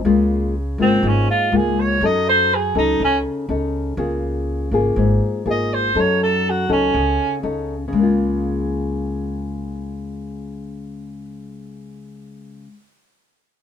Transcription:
0.05 upright bass C#2, nylon-string guitar C#3 G#3 A#3 F4
0.78 upright bass G#1, nylon-string guitar G#3 A#3 F4, alto saxophone C4
1.03 upright bass G#1, nylon-string guitar G#2
1.08 alto saxophone C#4
1.30 alto saxophone F4
1.52 upright bass C#2, nylon-string guitar G#3 A#3 F4
1.56 alto saxophone G#4
1.80 alto saxophone C#5
2.01 upright bass F#2, nylon-string guitar F#3 C#4 D#4 A4
2.06 alto saxophone D#5
2.29 alto saxophone C5
2.55 alto saxophone G#4
2.75 upright bass C#2, nylon-string guitar C#4 D#4 A4, alto saxophone D#4
3.00 upright bass C#2, nylon-string guitar C#3
3.05 alto saxophone C#4
3.49 upright bass C#2, nylon-string guitar C#4 D#4 A4
3.97 upright bass C#2, nylon-string guitar C#3 A#3 F4 G#4
4.71 upright bass G#1, nylon-string guitar A#3 F4 G#4
4.96 upright bass G#1, nylon-string guitar G#2
5.46 upright bass G#1, nylon-string guitar A#3 F4 G#4
5.51 alto saxophone D#5
5.74 alto saxophone C5
5.95 upright bass F#2, nylon-string guitar F#3 C#4 D#4 A4
6.00 alto saxophone C#5
6.23 alto saxophone A4
6.50 alto saxophone F#4
6.69 upright bass C#2, nylon-string guitar C#4 D#4 A4, alto saxophone C#4
6.94 upright bass C#2, nylon-string guitar C#3
7.43 upright bass C#2, nylon-string guitar C#4 D#4 A4
7.88 nylon-string guitar C#3
7.93 upright bass C#2, nylon-string guitar G#3
7.99 nylon-string guitar A#3
8.03 nylon-string guitar F4

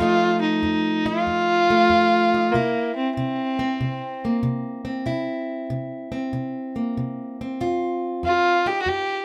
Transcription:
0.00 steel-string acoustic guitar F2 F3 A3 D#4, fiddle F4
0.41 fiddle D#4
0.63 steel-string acoustic guitar F2
1.06 steel-string acoustic guitar D#4, fiddle F4
1.27 steel-string acoustic guitar F2
1.70 steel-string acoustic guitar A3
1.90 steel-string acoustic guitar F2
2.34 steel-string acoustic guitar D#4
2.51 steel-string acoustic guitar C3 E4, fiddle A#3
2.96 fiddle C4
3.15 steel-string acoustic guitar C3, fiddle C4
3.59 steel-string acoustic guitar C4
3.81 steel-string acoustic guitar C3
4.25 steel-string acoustic guitar A#3
4.43 steel-string acoustic guitar C3
4.85 steel-string acoustic guitar C4
5.06 steel-string acoustic guitar C3 E4
5.70 steel-string acoustic guitar C3
6.12 steel-string acoustic guitar C4
6.33 steel-string acoustic guitar C3
6.76 steel-string acoustic guitar A#3
6.97 steel-string acoustic guitar C3
7.41 steel-string acoustic guitar C4
7.61 steel-string acoustic guitar F2 F4
8.23 steel-string acoustic guitar F2, fiddle F4
8.66 steel-string acoustic guitar D#4, fiddle G4
8.82 fiddle F#4
8.86 steel-string acoustic guitar F2, fiddle G4

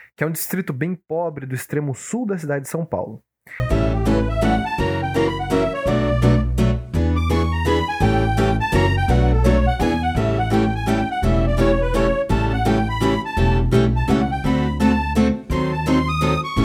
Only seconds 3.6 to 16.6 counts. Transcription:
3.69 upright bass A1, steel-string acoustic guitar C#3 E3 G3 A3 C#4 E4 G4 A4, accordion E5
3.93 accordion G4
4.05 steel-string acoustic guitar C#3 E3 G3 A3 C#4 E4 G4 A4, accordion B4
4.29 accordion E5
4.41 steel-string acoustic guitar C#3 E3 G3 A3 C#4 E4 G4 A4, accordion F#5
4.65 accordion A5
4.78 upright bass F#1, steel-string acoustic guitar C#3 E3 F#3 A#3 C#4 E4 F#4 A#4, accordion A#5
5.02 accordion G5
5.14 steel-string acoustic guitar C#3 E3 F#3 A#3 C#4 E4 F#4 A#4, accordion A#5
5.27 accordion B5
5.39 accordion F#5
5.50 steel-string acoustic guitar C#3 E3 F#3 A#3 C#4 E4 F#4 A#4, accordion E5
5.74 accordion C#5
5.86 upright bass B1, steel-string acoustic guitar B2 F#3 A3 D4 F#4 B4, accordion D5
6.22 steel-string acoustic guitar B2 F#3 A3 D4 F#4 B4
6.58 steel-string acoustic guitar B2 F#3 A3 D4 F#4 B4
6.93 upright bass E2, steel-string acoustic guitar E3 B3 D4 G#4 B4
7.16 accordion D6
7.30 steel-string acoustic guitar E3 B3 D4 G#4 B4, accordion C#6
7.52 accordion A#5
7.65 steel-string acoustic guitar E3 B3 D4 G#4 B4, accordion B5
7.88 accordion G#5
8.00 upright bass A1, steel-string acoustic guitar C#3 E3 G3 A3 C#4 E4 G4 A4, accordion G5
8.37 steel-string acoustic guitar C#3 E3 G3 A3 C#4 E4 G4 A4
8.60 accordion A5
8.72 upright bass F#1, steel-string acoustic guitar C#3 E3 F#3 A#3 C#4 E4 F#4 A#4, accordion A#5
8.97 accordion G5
9.08 upright bass B1, steel-string acoustic guitar B2 F#3 A3 D4 F#4 B4, accordion F#5
9.32 accordion A4
9.44 steel-string acoustic guitar B2 F#3 A3 D4 F#4 B4, accordion C#5
9.67 accordion F#5
9.80 upright bass E2, steel-string acoustic guitar E3 B3 D4 G#4 B4, accordion G#5
10.03 accordion F#5
10.15 upright bass A1, steel-string acoustic guitar C#3 E3 G3 A3 C#4 E4 G4 A4, accordion E5
10.38 accordion F#5
10.50 steel-string acoustic guitar C#3 E3 G3 A3 C#4 E4 G4 A4, accordion G5
10.75 accordion G#5
10.86 steel-string acoustic guitar C#3 E3 G3 A3 C#4 E4 G4 A4, accordion G5
11.11 accordion F#5
11.22 upright bass E1, steel-string acoustic guitar C#3 E3 G3 A3 C#4 E4 G4 A4, accordion E5
11.47 accordion D5
11.57 steel-string acoustic guitar C#3 E3 G3 A3 C#4 E4 G4 A4, accordion C#5
11.81 accordion B4
11.94 steel-string acoustic guitar C#3 E3 G3 A3 C#4 E4 G4 A4, accordion C#5
12.29 upright bass A1, steel-string acoustic guitar C#3 E3 G3 A3 C#4 E4 G4 A4, accordion A5
12.53 accordion F#5
12.65 steel-string acoustic guitar C#3 E3 G3 A3 C#4 E4 G4 A4, accordion G5
12.89 accordion B5
13.00 steel-string acoustic guitar C#3 E3 G3 A3 C#4 E4 G4 A4
13.25 accordion A5
13.37 upright bass E1, steel-string acoustic guitar C#3 E3 G3 A3 C#4 E4 G4 A4
13.71 upright bass B1, steel-string acoustic guitar C#3 E3 G3 A3 C#4 E4 G4 A4
13.96 accordion A5
14.08 upright bass C#2, steel-string acoustic guitar C#3 E3 G3 A3 C#4 E4 G4 A4, accordion F#5
14.31 accordion G5
14.44 upright bass D2, steel-string acoustic guitar D3 A3 C4 F#4 A4, accordion B5
14.80 steel-string acoustic guitar D3 A3 C4 F#4 A4, accordion A5
15.15 steel-string acoustic guitar D3 A3 C4 F#4 A4
15.50 upright bass D#2, steel-string acoustic guitar D#3 F#3 C4 D#4 A4, accordion C6
15.73 accordion A5
15.86 steel-string acoustic guitar D#3 F#3 C4 D#4 A4, accordion C6
16.08 accordion D#6
16.21 steel-string acoustic guitar D#3 F#3 C4 D#4 A4
16.44 accordion C#6
16.56 upright bass A1, steel-string acoustic guitar C#3 E3 G3 A3 C#4 E4 G4 A4

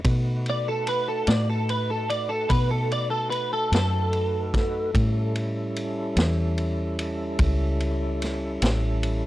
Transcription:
0.05 fingered electric bass B2, tonewheel organ A3 D#4 F#4 B4, kick, ride
0.46 clean electric guitar D5, ride
0.68 clean electric guitar A4
0.87 clean electric guitar B4, ride
1.08 clean electric guitar A4
1.27 fingered electric bass A2, clean electric guitar D5, snare, ride
1.50 clean electric guitar A4
1.69 clean electric guitar B4, ride
1.90 clean electric guitar A4
2.10 clean electric guitar D5, ride
2.29 clean electric guitar A4
2.49 fingered electric bass B2, clean electric guitar B4, kick, ride
2.71 clean electric guitar A4
2.91 clean electric guitar D5, ride
3.10 clean electric guitar A4
3.30 clean electric guitar B4, ride
3.53 clean electric guitar A4
3.72 fingered electric bass F#2, clean electric guitar A4, snare, ride
4.13 ride
4.54 kick, snare, ride
4.93 fingered electric bass A2, tonewheel organ G3 C#4 E4 A4, kick, ride
5.35 ride
5.76 ride
6.16 fingered electric bass E2, snare, ride
6.58 ride
6.99 ride
7.39 fingered electric bass C#2, kick, ride
7.80 ride
8.22 snare, ride
8.62 fingered electric bass A1, snare, ride
9.03 ride

